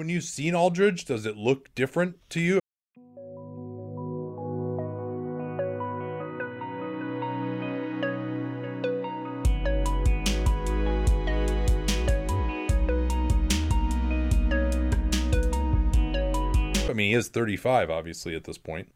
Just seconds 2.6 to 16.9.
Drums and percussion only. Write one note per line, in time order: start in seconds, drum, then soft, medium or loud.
9.45 kick loud
9.45 closed hi-hat medium
9.86 closed hi-hat medium
10.06 kick loud
10.06 closed hi-hat medium
10.26 snare loud
10.26 closed hi-hat medium
10.46 kick medium
10.46 closed hi-hat medium
10.67 closed hi-hat medium
11.07 kick loud
11.07 closed hi-hat medium
11.48 closed hi-hat medium
11.68 kick loud
11.68 closed hi-hat medium
11.88 snare loud
11.88 closed hi-hat medium
12.08 kick medium
12.08 closed hi-hat medium
12.29 closed hi-hat medium
12.69 kick loud
12.69 closed hi-hat medium
13.10 closed hi-hat medium
13.30 kick loud
13.30 closed hi-hat medium
13.50 snare loud
13.50 closed hi-hat medium
13.71 kick medium
13.71 closed hi-hat medium
13.91 closed hi-hat medium
14.31 kick loud
14.31 closed hi-hat medium
14.72 closed hi-hat medium
14.92 kick medium
14.92 cross-stick loud
14.92 closed hi-hat medium
15.12 snare loud
15.12 closed hi-hat medium
15.33 kick loud
15.33 closed hi-hat medium
15.43 closed hi-hat soft
15.53 closed hi-hat medium
15.73 kick loud
15.94 kick loud
15.94 closed hi-hat medium
16.34 closed hi-hat medium
16.54 kick loud
16.54 closed hi-hat medium
16.74 snare loud
16.74 closed hi-hat medium